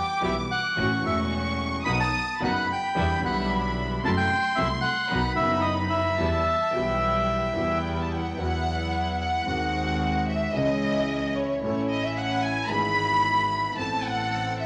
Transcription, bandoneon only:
0.00 0.22 G5 medium
0.25 0.36 E5 medium
0.51 1.01 F#5 medium
1.06 1.18 E5 medium
1.85 1.91 B5 medium
2.00 2.42 A5 medium
2.44 2.68 F#5 medium
2.72 3.21 G5 medium
3.25 3.49 F#5 medium
4.05 4.11 A5 medium
4.17 4.59 G5 medium
4.56 4.68 E5 medium
4.81 5.33 F#5 medium
5.36 5.65 E5 medium
5.61 5.74 D#5 medium
5.90 7.78 E5 medium

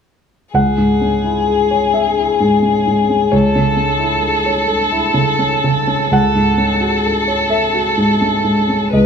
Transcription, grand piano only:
0.54 3.28 C#2 soft
0.54 1.90 F#5 medium
0.78 1.15 G#2 soft
1.01 1.39 C#4 soft
1.24 1.62 E4 soft
1.48 1.85 G#4 soft
1.71 2.08 C#5 soft
1.94 2.31 G#4 soft
1.94 3.28 E5 soft
2.18 2.55 E4 soft
2.40 2.77 G#2 soft
2.62 3.00 C#4 soft
2.87 3.24 G#2 soft
3.09 3.32 C#4 soft
3.32 6.08 C#2 soft
3.32 4.45 C#5 medium
3.55 3.92 C#3 soft
3.77 4.14 C#4 soft
4.00 4.37 E4 soft
4.23 4.59 A4 soft
4.46 4.83 C#5 soft
4.68 5.06 A4 soft
4.92 5.30 E4 soft
5.14 5.54 C#3 soft
5.39 5.78 C#4 soft
5.64 6.03 C#3 soft
5.87 6.12 C#4 soft
6.11 8.88 C#2 soft
6.11 7.47 F#5 medium
6.35 6.72 G#2 soft
6.58 6.95 C#4 soft
6.81 7.18 F#4 soft
7.04 7.41 A4 soft
7.28 7.65 C#5 soft
7.49 7.87 A4 soft
7.49 8.89 E5 medium
7.74 8.12 F#4 soft
7.97 8.35 G#2 soft
8.21 8.60 C#4 soft
8.44 8.83 G#2 soft
8.69 8.93 C#4 soft
8.93 9.05 C#2 soft
8.93 9.05 D#5 soft

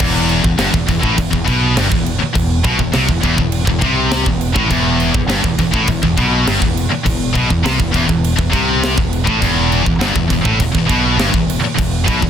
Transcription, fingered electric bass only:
0.01 0.41 E1 medium
0.44 0.57 E1 medium
0.58 0.72 G1 loud
0.74 0.87 E1 medium
0.88 1.02 E1 medium
1.03 1.17 A1 loud
1.18 1.31 E1 medium
1.33 1.46 E1 medium
1.48 1.75 B1 loud
1.76 1.90 G1 medium
1.92 2.19 E1 medium
2.22 muted fingered electric bass stroke soft
2.35 2.62 E1 medium
2.64 2.78 B1 loud
2.79 2.92 E1 medium
2.95 3.08 C2 loud
3.09 3.22 E1 medium
3.24 3.37 E1 medium
3.37 3.65 E1 medium
3.67 3.81 E1 medium
3.82 4.23 C2 medium
4.26 4.53 E1 medium
4.55 4.69 A1 loud
4.71 5.11 E1 medium
5.14 5.25 E1 medium
5.26 5.41 G1 loud
5.44 5.57 E1 medium
5.59 5.72 E1 medium
5.74 5.87 A1 loud
5.88 6.01 E1 medium
6.03 6.16 E1 medium
6.17 6.44 B1 loud
6.46 6.60 G1 medium
6.61 6.89 E1 medium
6.90 muted fingered electric bass stroke soft
7.05 7.33 E1 medium
7.35 7.48 B1 medium
7.51 7.63 E1 medium
7.64 7.78 C2 loud
7.79 7.92 E1 medium
7.94 8.07 E1 medium
8.09 8.36 E1 medium
8.38 8.52 E1 medium
8.53 8.94 C2 loud
8.98 9.25 E1 medium
9.28 9.41 A1 loud
9.42 9.82 E1 medium
9.85 9.98 E1 medium
9.99 10.13 G1 medium
10.16 10.29 E1 medium
10.31 10.44 E1 medium
10.44 10.58 A1 loud
10.60 10.73 E1 medium
10.75 10.88 E1 medium
10.90 11.16 B1 medium
11.17 11.31 G1 medium
11.33 11.60 E1 medium
11.62 muted fingered electric bass stroke soft
11.78 12.05 E1 medium
12.08 12.21 B1 medium
12.22 12.29 E1 medium

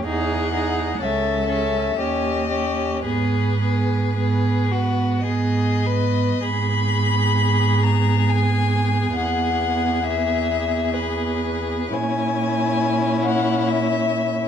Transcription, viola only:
0.06 0.53 D#4 soft
0.54 1.00 D#4 soft
1.01 1.48 C#4 soft
1.49 1.97 C#4 soft
1.98 2.49 C#4 soft
2.50 3.03 C#4 soft
3.05 3.60 B3 soft
3.61 4.15 B3 soft
4.16 4.70 B3 soft
4.71 5.25 B3 soft
5.26 5.84 B3 soft
5.86 6.42 B3 soft
6.43 11.88 B3 soft
11.92 14.47 C#4 soft

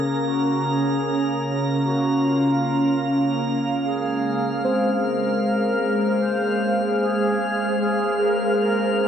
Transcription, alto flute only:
0.00 0.29 G#4 medium
0.28 0.67 F#4 medium
0.66 1.58 G#4 medium
1.84 2.27 F#4 medium
2.25 3.45 F4 medium
3.86 4.61 G#4 medium
4.65 5.05 G#4 medium
5.04 5.43 A#4 medium
5.45 6.23 A#4 medium
6.22 6.81 C5 medium
7.02 7.76 G#4 loud
7.80 8.21 G#4 medium
8.19 8.59 A#4 medium
8.59 9.07 A#4 medium

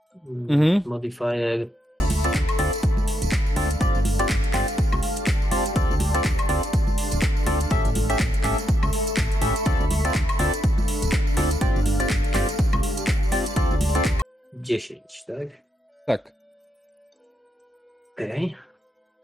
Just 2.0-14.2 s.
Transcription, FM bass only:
2.00 2.30 D2 loud
2.34 2.45 D2 medium
2.59 2.69 D2 loud
3.22 3.29 D1 medium
3.56 3.75 D2 medium
3.81 3.91 G1 loud
3.95 4.25 G1 loud
4.29 4.40 G1 medium
4.54 4.64 G1 medium
4.93 5.00 C2 medium
5.76 5.86 D2 loud
5.90 6.20 D2 loud
6.25 6.35 D2 medium
6.49 6.59 D2 medium
7.12 7.20 D1 medium
7.46 7.66 D2 medium
7.71 7.82 A1 loud
7.85 8.15 A1 loud
8.20 8.30 A1 medium
8.44 8.55 A1 loud
8.83 8.90 C#2 medium
9.17 9.28 A1 medium
9.42 9.52 A1 loud
9.66 9.77 D2 loud
9.80 10.11 D2 loud
10.15 10.25 D2 medium
10.39 10.50 D2 loud
11.02 11.10 D1 medium
11.37 11.56 D2 medium
11.61 11.72 G1 loud
11.76 12.06 G1 loud
12.10 12.21 G1 medium
12.34 12.45 G1 medium
12.73 12.81 C2 medium
13.56 13.67 D2 loud
13.71 14.01 D2 loud
14.05 14.16 D2 medium

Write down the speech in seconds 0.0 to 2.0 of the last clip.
Mm, Mhm. Modifier